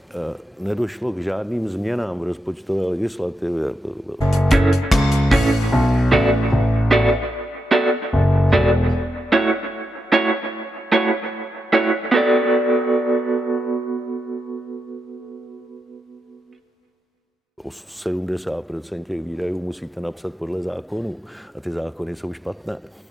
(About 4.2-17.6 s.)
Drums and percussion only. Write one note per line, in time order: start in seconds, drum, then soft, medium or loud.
4.33 closed hi-hat soft
4.51 kick medium
4.51 closed hi-hat medium
4.73 closed hi-hat soft
4.92 kick loud
4.92 cross-stick loud
4.92 closed hi-hat medium
5.12 closed hi-hat soft
5.31 kick medium
5.31 open hi-hat medium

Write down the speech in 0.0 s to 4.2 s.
nedošlo k žádným změnám v rozpočtové legislativě.